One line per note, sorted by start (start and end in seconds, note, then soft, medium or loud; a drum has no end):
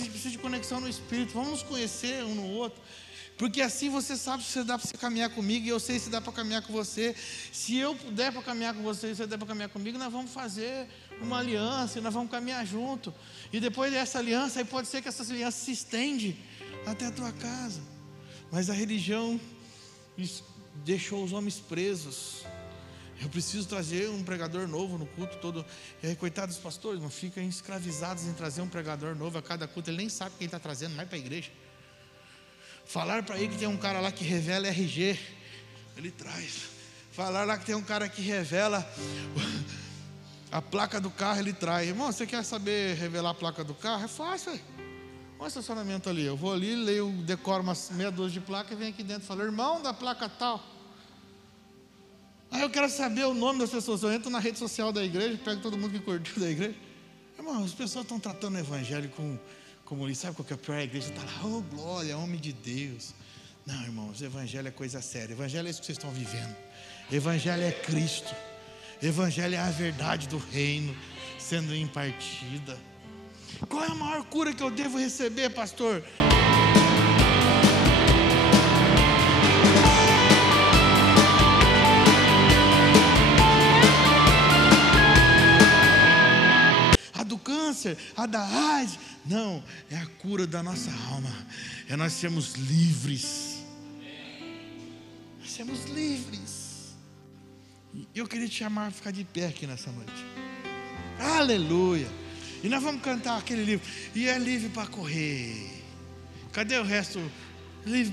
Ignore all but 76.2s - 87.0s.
76.20 76.30 A3 medium
76.20 76.30 D4 medium
76.20 76.31 F4 medium
76.30 76.52 A1 loud
76.30 77.18 A2 medium
76.30 77.18 E3 medium
76.30 77.19 A3 loud
76.30 77.19 C4 medium
76.30 77.20 E4 medium
76.30 kick loud
76.30 closed hi-hat medium
76.53 76.75 A1 medium
76.53 closed hi-hat medium
76.75 76.96 A1 medium
76.75 snare loud
76.75 closed hi-hat medium
76.75 tambourine loud
76.97 77.18 A1 medium
76.97 closed hi-hat medium
77.18 77.41 G1 medium
77.18 77.85 G2 medium
77.18 77.85 D3 medium
77.18 77.85 G3 medium
77.18 77.86 B3 medium
77.18 77.86 D4 medium
77.18 77.86 G4 medium
77.18 kick medium
77.18 closed hi-hat medium
77.41 77.63 G1 medium
77.41 closed hi-hat medium
77.63 77.85 G1 medium
77.63 snare medium
77.63 closed hi-hat medium
77.63 tambourine loud
77.85 78.07 E1 medium
77.85 78.96 E2 medium
77.85 78.96 B2 medium
77.85 78.96 E3 medium
77.85 78.96 G3 medium
77.85 78.96 B3 medium
77.85 78.96 E4 medium
77.85 kick medium
77.85 closed hi-hat medium
78.08 78.29 E1 medium
78.08 kick loud
78.08 closed hi-hat medium
78.30 78.52 E1 medium
78.30 closed hi-hat medium
78.52 78.75 E1 medium
78.52 snare medium
78.52 closed hi-hat medium
78.52 tambourine medium
78.75 78.96 C2 medium
78.75 closed hi-hat medium
78.97 79.18 D2 medium
78.97 79.39 D3 medium
78.97 79.40 A3 medium
78.97 79.40 D4 medium
78.97 79.41 F4 medium
78.97 kick medium
78.97 closed hi-hat medium
79.19 79.40 F1 medium
79.19 snare soft
79.19 closed hi-hat medium
79.41 79.62 G1 medium
79.41 79.84 G2 medium
79.41 79.84 D3 medium
79.41 79.84 G3 loud
79.41 79.85 B3 medium
79.41 79.85 D4 medium
79.41 79.85 G4 medium
79.41 snare medium
79.64 79.85 G1 medium
79.64 snare medium
79.75 snare medium
79.84 80.07 G1 medium
79.84 80.29 G2 medium
79.84 80.29 D3 medium
79.84 80.30 G3 medium
79.84 80.17 A4 medium
79.84 kick loud
79.84 crash loud
79.88 80.31 B3 medium
79.88 80.31 D4 loud
79.88 80.31 G4 medium
80.07 80.29 G1 medium
80.07 closed hi-hat medium
80.18 80.49 B4 medium
80.29 80.50 G1 medium
80.29 80.50 G2 medium
80.29 80.51 D3 medium
80.29 80.51 G3 medium
80.29 80.51 B3 medium
80.29 80.52 D4 medium
80.29 80.52 G4 medium
80.29 snare medium
80.29 closed hi-hat medium
80.29 tambourine medium
80.51 80.73 G1 medium
80.51 80.73 G2 medium
80.51 80.73 D3 medium
80.51 80.73 G3 medium
80.51 80.74 B3 medium
80.51 80.74 D4 loud
80.51 80.74 G4 medium
80.51 80.73 D5 medium
80.51 closed hi-hat medium
80.73 80.94 G1 medium
80.73 81.15 G2 medium
80.73 81.17 D3 medium
80.73 81.16 G3 loud
80.73 81.17 B3 medium
80.73 81.17 D4 medium
80.73 81.18 G4 medium
80.73 81.16 E5 loud
80.73 kick medium
80.73 closed hi-hat loud
80.95 81.17 G1 medium
80.95 closed hi-hat medium
81.16 81.38 G1 medium
81.16 81.38 G2 medium
81.16 81.38 D3 medium
81.16 81.39 G3 medium
81.16 81.39 B3 medium
81.16 81.40 D4 medium
81.16 81.39 G4 medium
81.16 81.62 D5 medium
81.16 snare loud
81.16 closed hi-hat medium
81.16 tambourine medium
81.39 81.60 G1 medium
81.39 81.60 G2 medium
81.39 81.61 D3 medium
81.39 81.61 G3 medium
81.39 81.62 B3 medium
81.39 81.62 D4 medium
81.39 81.62 G4 medium
81.39 kick medium
81.39 closed hi-hat medium
81.61 81.83 G1 loud
81.61 82.04 G2 medium
81.61 82.04 D3 medium
81.61 82.05 G3 medium
81.61 82.05 B3 medium
81.61 82.06 D4 loud
81.61 82.06 G4 loud
81.61 81.82 B4 medium
81.61 kick loud
81.61 closed hi-hat medium
81.74 snare soft
81.83 82.05 G1 medium
81.83 82.05 A4 medium
81.83 closed hi-hat medium
82.05 82.27 G1 medium
82.05 82.26 G2 medium
82.05 82.26 D3 medium
82.05 82.26 G3 medium
82.05 82.27 B3 medium
82.05 82.28 D4 medium
82.05 82.27 G4 medium
82.05 83.12 B4 medium
82.05 snare loud
82.05 closed hi-hat medium
82.05 tambourine loud
82.27 82.49 G1 medium
82.27 82.49 G2 medium
82.27 82.49 D3 medium
82.27 82.50 G3 medium
82.27 82.50 B3 medium
82.27 82.51 D4 loud
82.27 82.50 G4 medium
82.27 closed hi-hat medium
82.49 82.71 G1 medium
82.49 82.94 G2 medium
82.49 82.94 D3 medium
82.49 82.95 G3 medium
82.49 82.95 B3 medium
82.49 82.95 D4 loud
82.49 82.95 G4 loud
82.49 kick medium
82.49 closed hi-hat loud
82.72 82.93 G1 loud
82.72 closed hi-hat medium
82.94 83.15 E2 medium
82.94 83.15 G2 medium
82.94 83.14 D3 medium
82.94 83.15 G3 medium
82.94 83.16 B3 medium
82.94 83.15 D4 medium
82.94 83.16 G4 medium
82.94 snare loud
82.94 closed hi-hat medium
82.94 tambourine loud
83.15 83.37 D2 medium
83.15 83.37 D3 medium
83.15 83.37 A3 medium
83.15 83.38 D4 medium
83.15 83.39 F4 loud
83.15 kick medium
83.15 closed hi-hat medium
83.38 83.59 D2 loud
83.38 83.83 D3 medium
83.38 83.83 A3 medium
83.38 83.83 D4 medium
83.38 83.83 F4 loud
83.38 83.72 A4 medium
83.38 kick loud
83.38 closed hi-hat medium
83.50 snare soft
83.59 83.81 D2 medium
83.59 closed hi-hat medium
83.73 84.06 C5 medium
83.81 84.03 D2 medium
83.81 84.04 D3 medium
83.81 84.04 A3 medium
83.81 84.05 D4 medium
83.81 84.05 F4 loud
83.81 snare loud
83.81 closed hi-hat medium
83.81 tambourine loud
84.04 84.26 D2 medium
84.04 84.26 D3 medium
84.04 84.26 A3 medium
84.04 84.26 D4 medium
84.04 84.27 F4 medium
84.04 84.26 D5 medium
84.04 closed hi-hat medium
84.27 84.48 D2 medium
84.27 84.70 D3 medium
84.27 84.71 A3 medium
84.27 84.71 D4 loud
84.27 84.71 F4 loud
84.27 kick medium
84.27 closed hi-hat loud
84.31 84.50 E5 loud
84.49 84.70 D2 loud
84.49 84.73 F5 medium
84.49 closed hi-hat medium
84.71 84.92 D2 medium
84.71 84.93 D3 medium
84.71 84.93 A3 medium
84.71 84.94 D4 medium
84.71 84.94 F4 loud
84.71 84.96 F5 medium
84.71 snare loud
84.71 closed hi-hat medium
84.71 tambourine loud
84.83 snare soft
84.93 85.15 D2 medium
84.93 85.14 D3 medium
84.93 85.15 A3 medium
84.93 85.15 D4 medium
84.93 85.15 F4 medium
84.93 kick medium
84.93 closed hi-hat medium
84.97 85.41 G#5 loud
85.15 85.36 E1 medium
85.15 85.59 E2 medium
85.15 85.60 B2 loud
85.15 85.59 E3 loud
85.15 85.60 G#3 loud
85.15 85.60 B3 medium
85.15 85.61 E4 loud
85.15 kick loud
85.15 closed hi-hat medium
85.37 85.58 E1 medium
85.37 closed hi-hat medium
85.42 86.68 G#5 medium
85.59 85.80 E1 medium
85.59 85.81 E2 medium
85.59 85.81 B2 medium
85.59 85.82 E3 medium
85.59 85.82 G#3 medium
85.59 85.82 B3 medium
85.59 85.83 E4 medium
85.59 snare loud
85.59 closed hi-hat medium
85.59 tambourine loud
85.80 86.02 G#1 medium
85.80 86.03 E2 medium
85.80 86.04 B2 medium
85.80 86.04 E3 medium
85.80 86.04 G#3 medium
85.80 86.05 B3 loud
85.80 86.05 E4 medium
85.80 closed hi-hat medium
86.04 86.48 E2 medium
86.04 86.48 B2 medium
86.04 86.49 E3 medium
86.04 86.49 G#3 medium
86.04 86.50 B3 loud
86.04 86.50 E4 loud
86.49 86.70 E2 medium
86.49 86.71 B2 loud
86.49 86.71 E3 medium
86.49 86.71 G#3 medium
86.49 86.71 B3 loud
86.49 86.72 E4 medium
86.72 86.91 E2 medium
86.72 86.92 B2 medium
86.72 86.92 E3 medium
86.72 86.92 G#3 loud
86.72 86.92 B3 loud
86.72 86.92 E4 loud
86.91 86.95 A3 medium
86.91 86.95 C4 medium
86.91 86.95 E4 medium
86.91 86.95 C5 medium